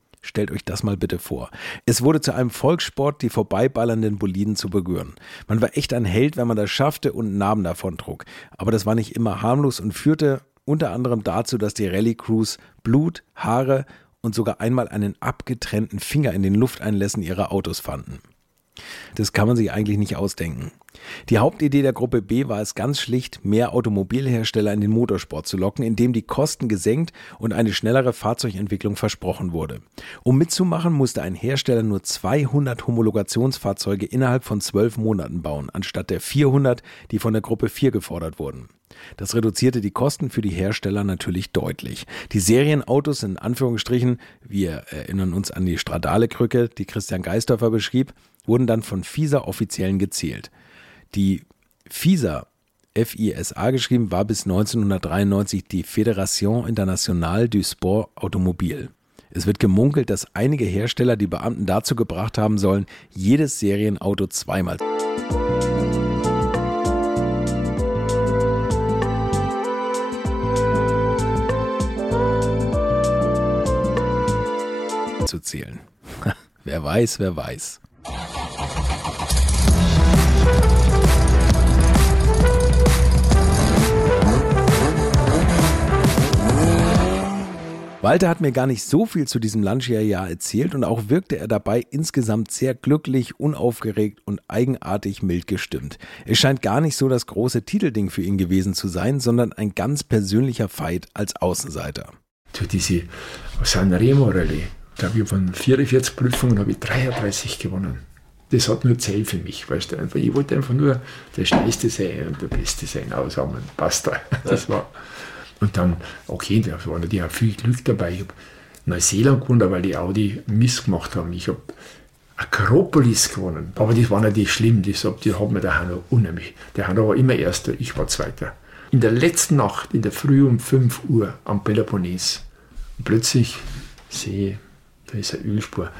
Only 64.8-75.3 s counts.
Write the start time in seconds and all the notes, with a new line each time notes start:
Already playing: A3 D4 F4 A4 B4 D5 F5 B5
64.99 open hi-hat, shaker
65.18 high conga, shaker
65.30 A3 D4 F4 B4, kick, shaker
65.49 B1
65.61 open hi-hat, shaker
65.76 A3 D4, low conga, shaker
65.80 F4 B4
65.93 shaker
66.24 B1 A4, open hi-hat, shaker
66.40 kick, low conga, shaker
66.54 B1 F4, cross-stick, shaker
66.84 A3 D4 F4 D5, kick, open hi-hat, low conga, shaker
66.99 A3 D4, shaker
67.04 F4 D5
67.16 B1, shaker
67.47 open hi-hat, shaker
67.65 high conga, shaker
67.77 A3 C4 G4 B4 G5 B5, kick, shaker
67.95 A1
68.09 open hi-hat, shaker
68.24 A3 C4 G4, low conga, shaker
68.29 B4
68.40 shaker
68.70 A1 A4, kick, open hi-hat, shaker
68.89 low conga, shaker
69.02 G4, cross-stick, shaker
69.32 G1, open hi-hat, low conga, shaker
69.51 shaker
69.64 B4, shaker
69.94 open hi-hat, shaker
70.12 high conga, shaker
70.24 A3 C4 G4 B4 A5, kick, shaker
70.43 A1
70.56 open hi-hat, shaker
70.72 A3 C4 G4, low conga, shaker
70.77 A4
70.88 shaker
71.18 A1 A4, open hi-hat, shaker
71.35 kick, low conga, shaker
71.49 A1 C5, cross-stick, shaker
71.80 kick, open hi-hat, low conga, shaker
71.96 A3 C4 G4 D5, shaker
72.10 A1 A3 C4 G4 B4, shaker
72.42 open hi-hat, shaker
72.60 high conga, shaker
72.72 A3 D4 F4 B4 D5 F5 B5, kick, shaker
72.90 B1
73.04 open hi-hat, shaker
73.20 A3 D4 F4, low conga, shaker
73.25 A4
73.35 shaker
73.65 B1 C5, kick, open hi-hat, shaker
73.84 low conga, shaker
73.96 B4, cross-stick, shaker
74.28 A1, open hi-hat, low conga, shaker
74.46 shaker
74.59 shaker
74.89 A4, open hi-hat, shaker
75.07 high conga, shaker
75.19 A3 D4 E4 B4, kick, shaker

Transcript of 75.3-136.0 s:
zu zählen. wer weiß, wer weiß. Walter hat mir gar nicht so viel zu diesem Lancia-Jahr erzählt und auch wirkte er dabei insgesamt sehr glücklich, unaufgeregt und eigenartig mild gestimmt. Es scheint gar nicht so das große Titelding für ihn gewesen zu sein, sondern ein ganz persönlicher Fight als Außenseiter. Zu diese Sanremo-Rallye, da habe ich von 44 Prüfungen habe ich 33 gewonnen. Das hat nur Zell für mich, weißt du, ich wollte einfach nur der Schnellste sein und der Beste sein, aushauen, passt da. Das war, und dann, okay, da war natürlich auch viel Glück dabei. Ich habe Neuseeland gewonnen, weil die Audi Mist gemacht haben. Ich habe Akropolis gewonnen. Aber das war natürlich schlimm. Das, die haben mir der Hanno unheimlich. Der Hanno war immer Erster, ich war Zweiter. In der letzten Nacht, in der Früh um 5 Uhr am Peloponnes, plötzlich sehe ich, da ist eine Ölspur.